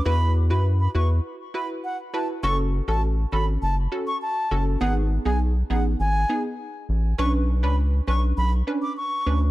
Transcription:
<<
  \new Staff \with { instrumentName = "Flute" } { \time 4/4 \key fis \minor \tempo 4 = 101 b''8 r16 b''16 r16 b''16 cis'''16 r8. b''16 r16 fis''16 r16 a''16 r16 | cis'''16 r8 a''16 r8 b''16 r16 a''16 r8 cis'''16 a''8. r16 | fis''16 r8 gis''16 r8 fis''16 r16 gis''8. r4 r16 | cis'''16 r8 b''16 r8 cis'''16 r16 b''16 r8 d'''16 cis'''8. r16 | }
  \new Staff \with { instrumentName = "Synth pluck" } { \time 4/4 \key fis \minor <e' fis' b'>8. <e' fis' b'>16 r8 <e' fis' b'>16 r8. <e' fis' b'>16 r8. <e' fis' b'>8 | <cis' fis' a'>8. <cis' fis' a'>16 r8 <cis' fis' a'>16 r8. <cis' fis' a'>16 r8. <cis' fis' a'>8 | <b dis' gis'>8. <b dis' gis'>16 r8 <b dis' gis'>16 r8. <b dis' gis'>16 r4 r16 | <cis' d' b'>8. <cis' d' b'>16 r8 <cis' d' b'>16 r8. <cis' d' b'>16 r8. <cis' d' b'>8 | }
  \new Staff \with { instrumentName = "Analog synth bass" } { \clef bass \time 4/4 \key fis \minor e,8. fis,8. e,8 r2 | fis,,8. a,,8. gis,,8 fis,,8 r4 fis,,8 | gis,,8. b,,8. a,,8 gis,,8 r4 a,,8 | b,,8. cis,8. b,,8 b,,8 r4 d,8 | }
>>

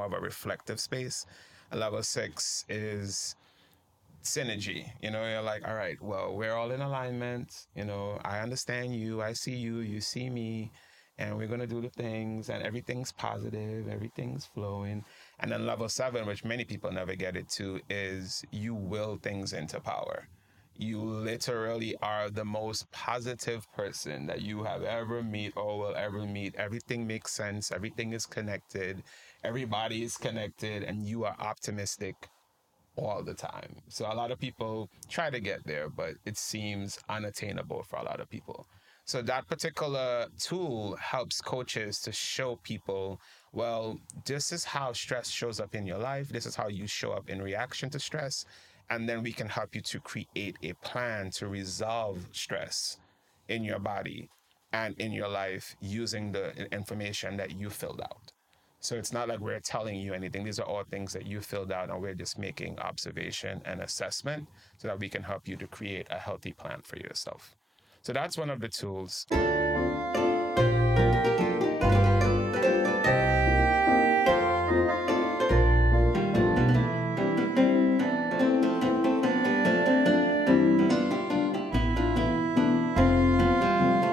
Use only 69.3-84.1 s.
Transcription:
<<
  \new Staff \with { instrumentName = "Accordion" } { \time 3/4 \key bes \major \tempo 4 = 146 d'4 f'2 | g'2~ g'8 r8 | f'4 a'2 | g'2. |
f'4 ees'8 f'4. | d'4 f'4 d'4 | \key c \major e'2. | d'4 c'2 |
d'2. | e'4 f'4. r8 | e'2. | f'2. | }
  \new Staff \with { instrumentName = "Hollow-body jazz guitar" } { \time 3/4 \key bes \major << { a'2 d''4 | c''4 \tuplet 3/2 { bes'8 bes'8 bes'8 } a'8 g'8 | b'32 b'32 b'16 b'8 d''8. b'16 c''8 d''8 | ees''2~ ees''8 r8 |
c''2 d''8. c''16 | bes'4. g8 \tuplet 3/2 { a8. b8 b16 } | \key c \major a4 g8 b8 c'4 | b8. a16 c'8 a8 b8 c'8 |
b8 b8 a8 c'8 d'4 | c'8. b16 d'8 g'8 f'8 g'8 | e'8 f'8 e'4 d'4 | c'4 b8 g4 a8 | } \\ { f'2 a'4 | f'4 \tuplet 3/2 { f'8 r8 g'8 } f'8 ees'8 | g'16 g'16 g'8 b'8. g'16 g'8 b'8 | c''2~ c''8 r8 |
a'2 a'8. a'16 | f'4. ees8 f8 g16 r16 | e4 e8 g8 g4 | e8. f16 a8 f8 e8 a8 |
f8 g8 f8 a8 a4 | g8. g16 b8 e'8 d'8 e'8 | b8 d'8 b4 b4 | a4 f8 e4 f8 | } >> }
  \new Staff \with { instrumentName = "Upright piano" } { \time 3/4 \key bes \major r4 <a c' d' f'>8 r8 <a c' d' f'>8 r8 | r4 <f bes d' f'>8 r8 <f bes d' f'>8 r8 | r4 <g b d' f'>8 r8 <g b d' f'>8 r8 | r4 <bes c' ees' g'>8 r8 <bes c' ees' g'>8 r8 |
r4 <a c' ees' f'>8 r8 <a c' ees' f'>8 r8 | r4 <a bes d' f'>8 r8 <g b d' f'>8 r8 | \key c \major r4 <g c' d' e'>8 r8 <g c' d' e'>8 r8 | r4 <a b c' e'>8 r8 <a b c' e'>8 r8 |
r4 <f a c' d'>8 r8 <f a c' d'>8 r8 | <g, e g c' e'>4 <d g b d'>8 r8 <d g b d'>8 r8 | r4 <b, e a b>8 r8 <b, e a b>8 r8 | r4 <c f a c'>8 r8 <c f a c'>8 r8 | }
  \new Staff \with { instrumentName = "Upright bass" } { \clef bass \time 3/4 \key bes \major d,2 r4 | bes,,2 r4 | g,,2 r4 | c,2 r4 |
f,2 r4 | bes,,2 a,,8 b,,8 | \key c \major r2. | r2. |
r2. | r2. | a,,2 r4 | f,,2 r4 | }
>>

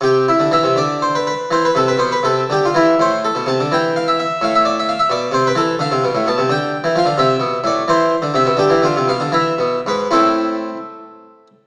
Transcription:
<<
  \new Staff \with { instrumentName = "Harpsichord" } { \time 6/8 \key c \major \tempo 4. = 83 g'8 e'8 e''8 d''8 c''16 b'16 b'8 | c''16 b'16 a'16 b'16 c''16 b'16 a'8 g'16 f'16 e'8 | c''8 a'8 a''8 g''8 f''16 e''16 e''8 | f''16 e''16 d''16 e''16 f''16 e''16 d''8 c''16 b'16 a'8 |
\key a \minor f''4 a''8 g''4 f''8 | e''4 d''8 c''4 e''8 | g'8 f'8 f''8 e''4 b'8 | a'2~ a'8 r8 | }
  \new Staff \with { instrumentName = "Harpsichord" } { \clef bass \time 6/8 \key c \major c8. d16 e16 c16 d4. | e8 c8 b,8 c8 d8 e8 | a,8. b,16 c16 d16 e4. | a,4. b,8 c8 e8 |
\key a \minor d16 c16 b,16 a,16 b,16 c16 d8. e16 f16 d16 | c8 b,8 a,8 e8. d16 c16 b,16 | d16 e16 d16 c16 b,16 d16 e8 b,8 gis,8 | <a, c' e'>4. r4. | }
>>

